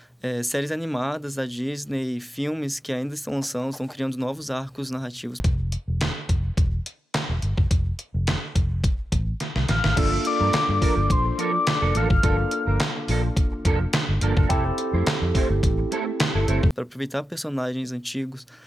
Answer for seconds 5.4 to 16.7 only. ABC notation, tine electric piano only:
X:1
M:4/4
L:1/8
Q:1/4=106
K:Gdor
V:1 name="Tine electric piano"
z8 | z8 | [B,DFA]8 | [A,B,DFA]8 |
[CEGA]8 |]